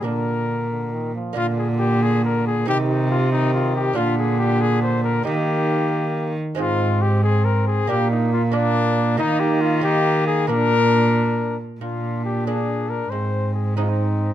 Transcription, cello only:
X:1
M:6/8
L:1/8
Q:3/8=92
K:Bbmix
V:1 name="Cello" clef=bass
B,,4- B,, z | B,,6 | C,6 | B,,6 |
E,4- E, z | A,,6 | B,,6 | E,6 |
B,,4- B,, z | B,,6 | A,,6 |]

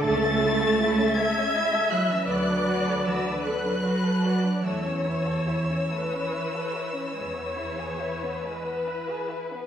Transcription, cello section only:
X:1
M:12/8
L:1/16
Q:3/8=49
K:A
V:1 name="Cello section" clef=bass
A,6 G,4 F, E, F,4 E,2 F,6 | E,16- E,6 z2 |]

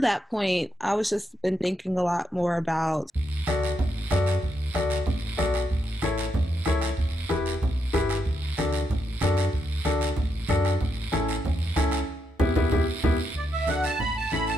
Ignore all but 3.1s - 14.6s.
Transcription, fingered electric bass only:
X:1
M:4/4
L:1/8
Q:1/4=188
K:D
V:1 name="Fingered electric bass" clef=bass
D,,2 D,,2 A,,,2 F,,2 | D,,2 D,,2 A,,,2 B,,,2 | A,,,2 A,,,2 E,,2 C,,2 | E,,,2 E,,,2 B,,,2 G,,,2 |
D,,2 D,,2 A,,,2 F,,2 | D,,2 D,,2 A,,,2 F,,2 | A,,,2 A,,,2 E,,2 C,,2 | z2 E,, E,, E,, z E,, z |
D,,4 A,,,2 A,,,2 |]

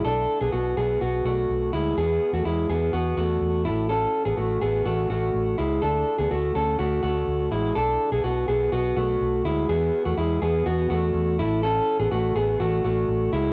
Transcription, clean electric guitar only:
X:1
M:4/4
L:1/16
Q:1/4=124
K:A
V:1 name="Clean electric guitar"
[DA]3 [B,G] [B,F]2 [B,G]2 [B,F]2 [A,F]4 [G,E]2 | [B,G]3 [A,F] [G,E]2 [B,G]2 [B,F]2 [A,F]4 [A,E]2 | [CA]3 [B,G] [A,F]2 [B,G]2 [A,F]2 [A,F]4 [G,E]2 | [DA]3 [B,G] [A,F]2 [CA]2 [A,F]2 [A,F]4 [G,E]2 |
[DA]3 [B,G] [B,F]2 [B,G]2 [B,F]2 [A,F]4 [G,E]2 | [B,G]3 [A,F] [G,E]2 [B,G]2 [B,F]2 [A,F]4 [A,E]2 | [CA]3 [B,G] [A,F]2 [B,G]2 [A,F]2 [A,F]4 [G,E]2 |]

